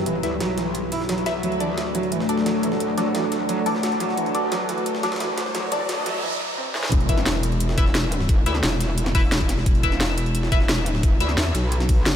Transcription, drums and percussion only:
0.06 closed hi-hat
0.23 snare, closed hi-hat
0.40 snare, closed hi-hat
0.58 snare, closed hi-hat
0.75 closed hi-hat
0.92 closed hi-hat, open hi-hat
1.01 snare
1.09 snare, closed hi-hat
1.18 closed hi-hat
1.26 snare, closed hi-hat
1.43 closed hi-hat
1.52 closed hi-hat
1.60 closed hi-hat
1.78 snare, closed hi-hat
1.95 closed hi-hat
2.03 closed hi-hat
2.12 closed hi-hat
2.20 snare
2.29 closed hi-hat
2.38 snare
2.46 snare, closed hi-hat
2.63 closed hi-hat
2.72 snare
2.80 closed hi-hat
2.98 snare, closed hi-hat
3.15 snare, closed hi-hat
3.32 snare, closed hi-hat
3.49 closed hi-hat
3.66 closed hi-hat, open hi-hat
3.75 snare
3.83 snare, closed hi-hat
3.92 closed hi-hat
4.00 snare, closed hi-hat
4.09 snare
4.17 closed hi-hat
4.26 closed hi-hat
4.35 closed hi-hat
4.52 snare, closed hi-hat
4.69 snare, closed hi-hat
4.78 closed hi-hat
4.86 closed hi-hat
4.95 snare
5.03 snare, closed hi-hat
5.12 snare, closed hi-hat
5.16 snare, closed hi-hat
5.20 snare, closed hi-hat
5.38 snare, closed hi-hat
5.46 snare
5.55 snare, closed hi-hat
5.72 snare, closed hi-hat
5.89 snare, closed hi-hat
6.06 snare, closed hi-hat
6.75 snare
6.83 snare
6.92 kick, closed hi-hat
7.00 closed hi-hat
7.09 kick, closed hi-hat
7.18 snare
7.26 snare, closed hi-hat
7.43 closed hi-hat
7.52 closed hi-hat
7.60 closed hi-hat
7.69 snare
7.78 kick, closed hi-hat
7.86 snare
7.95 snare, closed hi-hat
8.12 closed hi-hat
8.21 snare
8.29 kick, closed hi-hat
8.46 snare, closed hi-hat
8.55 snare
8.63 snare, closed hi-hat
8.81 snare, closed hi-hat
8.98 closed hi-hat
9.06 snare
9.15 kick, closed hi-hat, open hi-hat
9.32 snare, closed hi-hat
9.41 kick, closed hi-hat
9.49 snare, closed hi-hat
9.58 snare
9.66 kick, closed hi-hat
9.75 closed hi-hat
9.83 kick, closed hi-hat
9.92 snare
10.01 snare, closed hi-hat
10.18 closed hi-hat
10.26 closed hi-hat
10.35 closed hi-hat
10.43 snare
10.52 kick, closed hi-hat
10.60 snare
10.69 snare, closed hi-hat
10.86 closed hi-hat
10.95 snare
11.03 kick, closed hi-hat
11.20 snare, closed hi-hat
11.29 snare
11.38 snare, closed hi-hat
11.55 snare, closed hi-hat
11.72 closed hi-hat
11.80 snare
11.89 kick, closed hi-hat, open hi-hat
12.06 snare, closed hi-hat

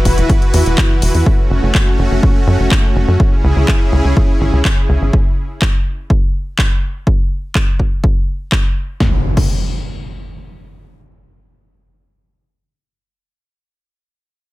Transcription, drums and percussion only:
0.05 kick, open hi-hat
0.18 closed hi-hat
0.29 kick, closed hi-hat
0.42 closed hi-hat
0.54 open hi-hat
0.66 closed hi-hat
0.78 kick, clap, closed hi-hat
1.02 open hi-hat
1.15 open hi-hat
1.26 kick
1.75 kick, clap
2.23 kick
2.71 kick, clap
3.20 kick
3.68 kick, clap
4.17 kick
4.65 kick, clap
5.13 kick
5.62 kick, clap
6.10 kick
6.59 kick, clap
7.07 kick
7.55 kick, clap
7.79 kick
8.04 kick
8.52 kick, clap
9.00 kick, snare
9.37 kick, crash

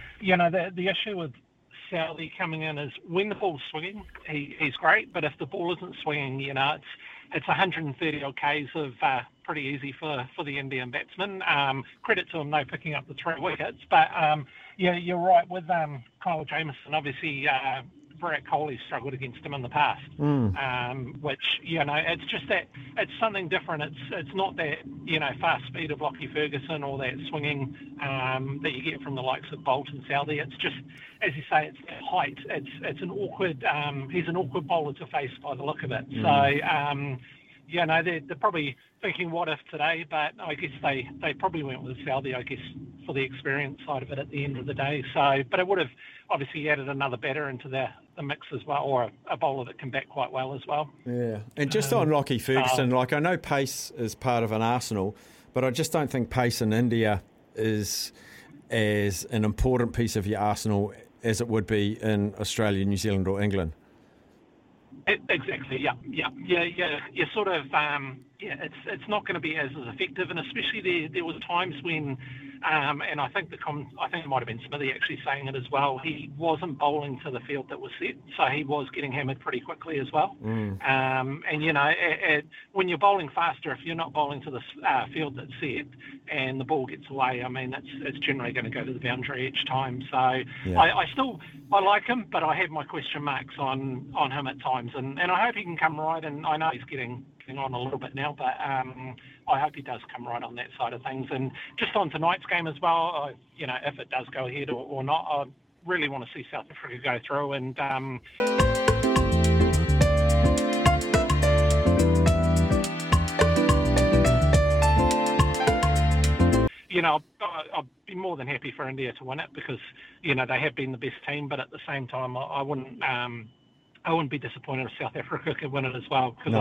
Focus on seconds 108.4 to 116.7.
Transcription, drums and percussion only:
108.47 closed hi-hat, shaker
108.60 kick, low woodblock, shaker
108.75 closed hi-hat, shaker
108.88 kick, cross-stick, closed hi-hat, low woodblock, shaker
109.03 closed hi-hat, shaker
109.16 kick, low woodblock, shaker
109.32 shaker
109.44 closed hi-hat, shaker
109.61 shaker
109.73 shaker
109.89 shaker
110.01 kick, closed hi-hat, shaker
110.17 shaker
110.30 shaker
110.45 kick, shaker
110.58 closed hi-hat, shaker
110.73 closed hi-hat, shaker
110.86 kick, low woodblock, shaker
111.01 closed hi-hat, shaker
111.14 kick, cross-stick, closed hi-hat, shaker
111.30 closed hi-hat, low woodblock, shaker
111.42 shaker
111.58 shaker
111.71 closed hi-hat, shaker
111.86 shaker
111.99 shaker
112.15 shaker
112.27 kick, closed hi-hat, shaker
112.43 shaker
112.57 shaker
112.71 kick, shaker
112.84 closed hi-hat, shaker
113.00 closed hi-hat, shaker
113.12 kick, low woodblock, shaker
113.28 closed hi-hat, shaker
113.41 cross-stick, closed hi-hat, low woodblock, shaker
113.56 closed hi-hat, shaker
113.69 kick, low woodblock, shaker
113.85 shaker
113.98 closed hi-hat, shaker
114.13 shaker
114.26 shaker
114.42 shaker
114.54 kick, closed hi-hat, shaker
114.70 shaker
114.83 shaker
114.98 kick, shaker
115.11 closed hi-hat, shaker
115.26 closed hi-hat, shaker
115.39 kick, low woodblock, shaker
115.54 closed hi-hat, shaker
115.67 kick, cross-stick, closed hi-hat, shaker
115.83 closed hi-hat, low woodblock, shaker
115.96 shaker
116.11 shaker
116.24 closed hi-hat, shaker
116.40 shaker
116.53 shaker

